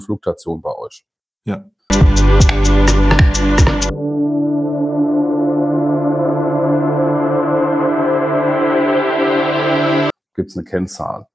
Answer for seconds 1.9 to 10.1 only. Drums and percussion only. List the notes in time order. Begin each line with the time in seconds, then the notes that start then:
1.92 shaker
2.01 kick
2.17 shaker
2.40 kick, shaker
2.49 finger snap
2.65 shaker
2.88 cross-stick, shaker
3.11 cross-stick
3.19 finger snap, kick
3.34 shaker
3.58 kick, cross-stick, shaker
3.67 cross-stick
3.82 shaker